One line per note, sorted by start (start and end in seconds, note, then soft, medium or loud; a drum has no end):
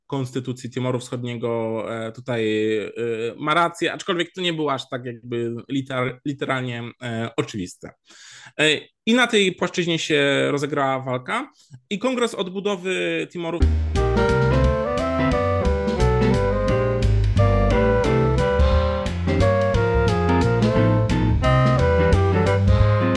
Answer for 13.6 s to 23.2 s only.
13.61 13.94 D#2 medium
13.61 kick soft
13.61 ride medium
13.95 14.28 A#1 medium
13.95 14.15 D#3 medium
13.95 14.15 G4 medium
13.95 kick soft
13.95 hi-hat pedal medium
13.95 ride medium
14.16 14.53 G3 medium
14.16 14.53 A#4 medium
14.16 snare medium
14.28 14.62 C2 medium
14.28 kick soft
14.28 hi-hat pedal soft
14.28 ride medium
14.41 snare soft
14.51 14.62 D3 medium
14.51 14.88 A3 medium
14.51 14.62 C4 medium
14.51 14.62 F#4 medium
14.51 14.62 B4 medium
14.51 14.86 C5 medium
14.51 snare soft
14.63 14.96 D2 medium
14.63 kick soft
14.63 ride medium
14.85 15.00 B3 medium
14.85 15.01 D5 medium
14.97 15.30 E2 medium
14.97 15.31 C4 medium
14.97 15.32 E5 medium
14.97 kick soft
14.97 hi-hat pedal soft
14.97 ride medium
15.18 15.30 D3 medium
15.18 15.30 C4 medium
15.18 15.30 F#4 medium
15.18 15.30 B4 medium
15.31 15.64 F#2 medium
15.31 15.62 B3 medium
15.31 15.63 D5 medium
15.31 kick soft
15.31 ride medium
15.60 15.64 F#3 soft
15.60 15.96 G3 medium
15.60 15.98 B4 medium
15.65 15.98 D2 medium
15.65 kick soft
15.65 ride medium
15.87 snare soft
15.96 16.32 B1 medium
15.96 16.32 F#3 medium
15.96 16.33 A4 medium
15.96 kick soft
15.96 hi-hat pedal medium
15.96 ride medium
16.21 16.32 G3 medium
16.21 16.32 B3 medium
16.21 16.32 F#4 medium
16.21 16.33 A4 medium
16.21 snare soft
16.31 16.66 G1 medium
16.31 16.52 G3 medium
16.31 16.54 B4 medium
16.31 kick soft
16.31 hi-hat pedal medium
16.31 ride medium
16.51 16.99 G#3 medium
16.51 17.00 C5 medium
16.67 17.00 A#1 medium
16.67 17.19 G#3 soft
16.67 17.19 D4 medium
16.67 17.20 G4 medium
16.67 kick soft
16.67 ride medium
17.02 17.34 G#1 medium
17.02 kick soft
17.02 hi-hat pedal soft
17.02 ride medium
17.24 ride soft
17.36 17.69 G1 medium
17.36 17.72 A#3 medium
17.36 17.73 D5 loud
17.36 kick soft
17.36 ride medium
17.70 18.03 A1 medium
17.70 18.07 G3 medium
17.70 17.89 A3 medium
17.70 17.89 D4 medium
17.70 17.89 G4 medium
17.70 18.05 B4 loud
17.70 17.90 C5 medium
17.70 kick soft
17.70 ride medium
18.04 18.37 C2 medium
18.04 18.38 E3 medium
18.04 18.23 A3 medium
18.04 18.23 D4 medium
18.04 18.24 G4 medium
18.04 18.37 A4 medium
18.04 18.24 C5 medium
18.04 kick soft
18.04 hi-hat pedal medium
18.04 ride medium
18.37 18.70 D2 medium
18.37 18.61 G3 medium
18.37 18.62 B4 medium
18.37 kick soft
18.37 hi-hat pedal medium
18.37 ride medium
18.59 19.07 G3 medium
18.59 19.06 C5 medium
18.59 kick medium
18.59 crash medium
18.71 19.04 D#2 medium
19.05 19.39 F2 medium
19.05 kick soft
19.05 hi-hat pedal medium
19.05 ride medium
19.27 19.38 D#3 medium
19.27 19.38 C#4 medium
19.27 19.39 G4 medium
19.27 19.39 C5 medium
19.27 snare soft
19.39 19.72 G2 medium
19.39 19.76 A#3 medium
19.39 19.76 C#5 loud
19.39 kick soft
19.39 hi-hat pedal soft
19.39 ride medium
19.61 ride soft
19.73 20.06 G#2 medium
19.73 20.08 F3 medium
19.73 20.10 A#4 loud
19.73 kick soft
19.73 ride medium
19.94 kick medium
20.07 20.40 F2 medium
20.07 20.43 F3 medium
20.07 20.44 G#4 medium
20.07 hi-hat pedal medium
20.07 ride medium
20.28 20.40 G#3 medium
20.28 20.40 C4 medium
20.28 20.41 F4 medium
20.28 20.41 A#4 medium
20.28 ride soft
20.41 20.74 A#1 medium
20.41 20.63 F3 medium
20.41 20.62 A#4 medium
20.41 kick soft
20.41 hi-hat pedal soft
20.41 ride medium
20.62 21.07 A3 medium
20.62 21.06 C5 medium
20.62 snare medium
20.62 ride medium
20.75 21.08 A1 medium
20.75 20.95 F3 medium
20.75 20.95 B3 medium
20.75 20.95 D#4 medium
20.75 20.95 A4 medium
21.09 21.20 B1 medium
21.09 21.29 F3 soft
21.09 21.29 B3 medium
21.09 21.29 D#4 medium
21.09 21.30 A4 medium
21.09 kick soft
21.09 hi-hat pedal soft
21.09 ride medium
21.20 21.30 A1 medium
21.31 21.42 F1 medium
21.31 kick medium
21.42 21.77 C2 medium
21.42 21.78 C4 medium
21.42 21.80 D#5 loud
21.42 kick soft
21.42 ride medium
21.65 snare soft
21.77 22.11 E2 medium
21.77 22.14 G3 medium
21.77 22.15 B4 loud
21.77 kick soft
21.77 ride medium
21.98 22.10 E3 medium
21.98 22.11 G3 medium
21.98 22.11 D4 medium
21.98 22.11 F#4 medium
22.12 22.45 F#2 medium
22.12 22.34 E3 medium
22.12 22.34 G4 medium
22.12 kick soft
22.12 hi-hat pedal medium
22.12 ride medium
22.32 22.45 E3 medium
22.32 22.45 F#3 medium
22.32 22.44 G3 medium
22.32 22.45 D4 medium
22.32 22.45 F#4 medium
22.32 22.46 A4 medium
22.46 22.79 G2 medium
22.46 22.56 G3 medium
22.46 22.56 B4 medium
22.46 kick soft
22.46 hi-hat pedal soft
22.46 ride medium
22.67 23.16 G#3 medium
22.67 23.16 C5 medium
22.67 kick medium
22.67 crash medium
22.79 23.13 G#2 medium
23.00 23.16 F#3 medium
23.00 23.16 C4 medium
23.00 23.16 F4 medium